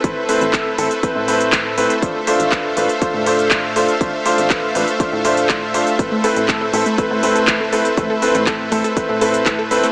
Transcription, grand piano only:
\new Staff \with { instrumentName = "Grand piano" } { \time 4/4 \key a \minor \tempo 4 = 121 <a c' e' b'>8 <a c' e' b'>8 <a c' e' a'>8 <a c' e' a'>8 <a c' e' b'>8 <a c' e' b'>8 <a c' e'>8 <a c' e' b'>8 | <a d' f' c''>8 <a d' f' c''>8 <a d' f' b'>8 <a d' f' b'>8 <a d' f' c''>8 <a d' f' c''>8 <a d' f' c''>8 <a d' f' c''>8 | <a d' f' c''>8 <a d' f' c''>8 <a d' f' b'>8 <a d' f' b'>8 <a d' f' c''>8 <a d' f' c''>8 <a d' f' c''>8 <a d' f' c''>8 | <a c' e' b'>8 <a c' e' b'>8 <a c' e' a'>8 <a c' e' a'>8 <a c' e' b'>8 <a c' e' b'>8 a8 <a c' e' b'>8 |
<a c' e' b'>8 <a c' e' b'>8 <a c' e' a'>8 <a c' e' a'>8 <a c' e' b'>8 <a c' e' b'>8 <a c' e' b'>8 <a c' e' b'>8 | }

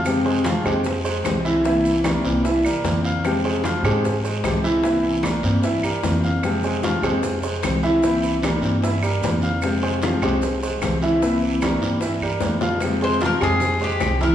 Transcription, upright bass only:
\new Staff \with { instrumentName = "Upright bass" } { \clef bass \time 4/4 \key f \minor \tempo 4 = 150 f,4. f,4. c,4~ | c,4. c,4 e,8 f,4~ | f,4. aes,4. c,4~ | c,4. g,4 g,8 f,4~ |
f,4. f,4. c,4~ | c,4. g,4. f,4~ | f,4. c,4. c,4~ | c,4. g,4 g,8 f,4~ |
f,4. f,4. c,4 | }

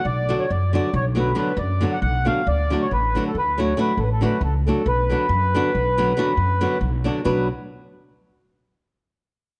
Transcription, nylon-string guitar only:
\new Staff \with { instrumentName = "Nylon-string guitar" } { \time 11/8 \key b \minor \tempo 4 = 138 r8 <d fis b d' fis'>8 r8 <d fis b d' fis'>8 r8 <d fis b d' fis'>8 <d fis b d' fis'>8 r8 <d fis b d' fis'>8 r8 <d fis b d' fis'>8 | r8 <d fis a d' fis'>8 r8 <d fis a d' fis'>8 r8 <d fis a d' fis'>8 <d fis a d' fis'>8 r8 <d fis a d' fis'>8 r8 <d fis a d' fis'>8 | r8 <d fis b d' fis'>8 r8 <d fis b d' fis'>8 r8 <d fis b d' fis'>8 <d fis b d' fis'>8 r8 <d fis b d' fis'>8 r8 <d fis b d' fis'>8 | <fis b d' fis'>8 r1 r4 | }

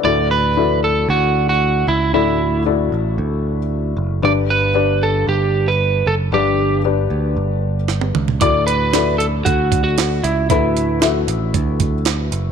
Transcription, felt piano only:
<<
  \new Staff \with { instrumentName = "Felt piano" } { \time 4/4 \key d \major \tempo 4 = 115 << { b'16 r2. r8. | r1 | r1 | r1 |
r1 | r1 | } \\ { <e' fis' a' d''>4 <e' fis' a' d''>4.~ <e' fis' a' d''>16 r4 r16 | <e' fis' a' d''>4 <e' fis' a' d''>4.~ <e' fis' a' d''>16 r4 r16 | <d' g' b' d''>4 <d' g' b' d''>4.~ <d' g' b' d''>16 r4 r16 | <d' g' b' d''>4 <d' g' b' d''>4.~ <d' g' b' d''>16 r4 r16 |
<e' fis' a' d''>4 <e' fis' a' d''>4.~ <e' fis' a' d''>16 r4 r16 | <e' fis' a' b'>4 <e' fis' a' e''>4.~ <e' fis' a' e''>16 r4 r16 | } >> }
  \new Staff \with { instrumentName = "Felt piano" } { \clef bass \time 4/4 \key d \major a,4. r2 r8 | a,4. r2 r8 | <g, d>4. r2 r8 | <g, d>4. r2 r8 |
a,4. r2 r8 | a,4. r2 r8 | }
>>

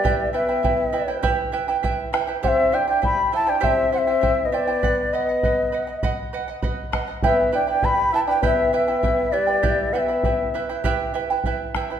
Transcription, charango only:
\new Staff \with { instrumentName = "Charango" } { \time 4/4 \key e \minor \tempo 4 = 100 <e' g' b' e'' g''>8 <e' b' e'' g''>16 <e' b' g''>16 <e' b' e'' g''>8 <e' b' e'' g''>16 <e' b' g''>16 <e' g' b' e'' g''>8 <e' b' e'' g''>16 <e' b' g''>16 <e' b' e'' g''>8 <e' b' e'' g''>16 <e' b' g''>16 | <e' g' c'' e'' g''>8 <e' c'' e'' g''>16 <e' c'' g''>16 <e' c'' e'' g''>8 <e' c'' e'' g''>16 <e' c'' g''>16 <e' g' c'' e'' g''>8 <e' c'' e'' g''>16 <e' c'' g''>16 <e' c'' e'' g''>8 <e' c'' e'' g''>16 <e' c'' g''>16 | <b' fis''>8 <b' dis'' fis''>16 <dis'' fis''>16 <b' dis'' fis''>8 <b' dis'' fis''>16 <dis'' fis''>16 <b' dis'' fis''>8 <b' dis'' fis''>16 <dis'' fis''>16 <b' dis'' fis''>8 <b' dis'' fis''>16 <dis'' fis''>16 | <e' g' b' e'' g''>8 <e' b' e'' g''>16 <e' b' g''>16 <e' b' e'' g''>8 <e' b' e'' g''>16 <e' b' g''>16 <e' g' b' e'' g''>8 <e' b' e'' g''>16 <e' b' g''>16 <e' b' e'' g''>8 <e' b' e'' g''>16 <e' b' g''>16 |
<e' g' b' e'' g''>8 <e' b' e'' g''>16 <e' b' g''>16 <e' b' e'' g''>8 <e' b' e'' g''>16 <e' b' g''>16 <e' g' b' e'' g''>8 <e' b' e'' g''>16 <e' b' g''>16 <e' b' e'' g''>8 <e' b' e'' g''>16 <e' b' g''>16 | }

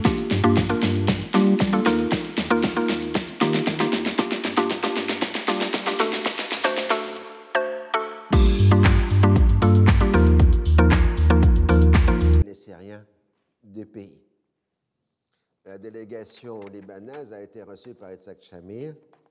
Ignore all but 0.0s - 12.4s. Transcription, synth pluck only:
\new Staff \with { instrumentName = "Synth pluck" } { \time 4/4 \key g \minor \tempo 4 = 116 <bes d' f' g'>8 r16 <bes d' f' g'>16 r16 <bes d' f' bes'>4 r16 <bes d' f' g'>8 r16 <bes d' f' a'>16 <bes ees' f' bes'>8~ | <bes ees' f' bes'>8 r16 <bes ees' f' bes'>16 r16 <bes ees' f' bes'>4 r16 <bes ees' f' g'>8 r16 <bes ees' f' g'>8 r16 | <bes d' f' g'>8 r16 <bes d' f' g'>16 r16 <bes d' f' g'>4 r16 <bes d' f' g'>8 r16 <bes d' f' g'>16 <a d' fis' a'>8~ | <a d' fis' a'>8 r16 <a d' fis' c''>16 r16 <a d' fis' a'>4 r16 <a d' fis' c''>8 r16 <a d' fis' a'>8 r16 |
<g bes d' f' g'>8 r16 <g bes d' f' g'>8. r16 <g bes d' f' g'>8 r16 <g bes d' f' a'>8 r16 <g bes d' f' g'>16 <f bes ees' f' bes'>8~ | <f bes ees' f' bes'>8 r16 <f bes ees' f' bes'>8. r16 <f bes ees' f' bes'>8 r16 <f bes ees' f' bes'>8 r16 <f bes ees' f' bes'>8 r16 | }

